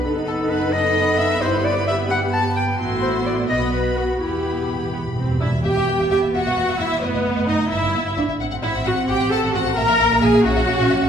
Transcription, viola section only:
\new Staff \with { instrumentName = "Viola section" } { \time 6/8 \key e \minor \tempo 4. = 87 << { a'2. | g'2. | fis'4. fis'4. | g'4. b8 c'8 <d' e'>8 |
g'4 g'8 fis'4 e'8 | b4 dis'8 e'4 r8 | r8 e'8 fis'8 g'8 a'8 fis'8 | ais'4 gis'8 fis'4. | } \\ { b2.~ | b2. | e'4. b4. | b4. r4. |
r2. | r2. | r2. | r2. | } >> }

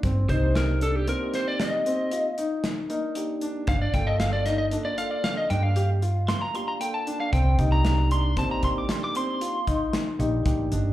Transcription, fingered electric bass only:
\new Staff \with { instrumentName = "Fingered electric bass" } { \clef bass \time 7/4 \key c \dorian \tempo 4 = 115 g,8 c,2 r1 r8 | g,,8 g,,2 r4 g,2 r4. | c,8 c,2 r2. bes,,8 a,,8 g,,8 | }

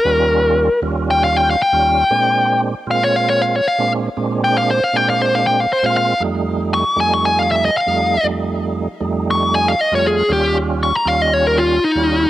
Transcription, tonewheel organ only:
\new Staff \with { instrumentName = "Tonewheel organ" } { \clef bass \time 4/4 \key f \dorian \tempo 4 = 117 <ees, g des' f'>4~ <ees, g des' f'>16 r16 <ees, g des' f'>4. r16 <ees, g des' f'>8 r16 | <bes, aes c' d'>4~ <bes, aes c' d'>16 r16 <bes, aes c' f'>4. r16 <bes, aes c' d'>8 r16 | <bes, aes c' d'>4~ <bes, aes c' d'>16 r16 <bes, aes c' d'>4. r16 <bes, aes c' f'>8 r16 | <f, g a ees'>4~ <f, g a ees'>16 r16 <f, g a ees'>4. r16 <f, g a ees'>8 r16 |
<f, g a ees'>4~ <f, g a ees'>16 r16 <f, g a ees'>4. r16 <f, g a f'>8 r16 | <ees, g des' f'>4~ <ees, g des' f'>16 r16 <ees, g des' f'>4. r16 <ees, g des' f'>8 r16 | }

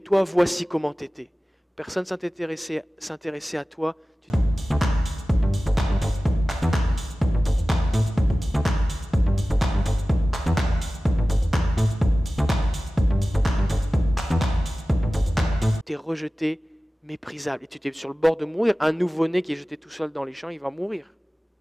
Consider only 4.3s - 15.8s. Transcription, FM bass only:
\new Staff \with { instrumentName = "FM bass" } { \clef bass \time 4/4 \key g \lydian \tempo 4 = 125 g,,16 r8 d,16 r4 g,,16 g,16 r16 g,,16 r16 g,16 g,,16 r16 | a,,16 r8 e,16 r4 a,,16 a,,16 g,,16 e,16 e,16 r16 a,16 r16 | g,,16 r8 d,16 r4 g,,16 g,16 r16 g,,16 r16 g,16 g,,16 r16 | a,,16 r8 e,16 r4 a,,16 a,,16 g,,16 e,16 e,16 r16 a,16 r16 |
g,,16 r8 d,16 r4 g,,16 g,16 r16 g,,16 r16 g,16 g,,16 r16 | a,,16 r8 e,16 r4 a,,16 a,,16 g,,16 e,16 e,16 r16 a,16 r16 | }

